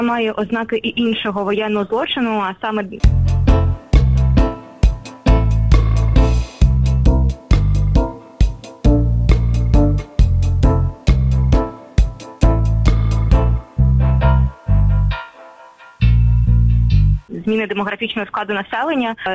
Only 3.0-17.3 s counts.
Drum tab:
HH |xxx-xxx-xxxxxxo-|xxxxxxx-xxx-xxxx|xxx-xxx-xxxxxxx-|----------------|
SD |----r-------r---|----r-------r---|----r-r-----r---|----------------|
BD |o-o-o-o-o-o-o-o-|o-o-o-o-o-o-o-o-|o-o-o-o-o-o-o-o-|----------------|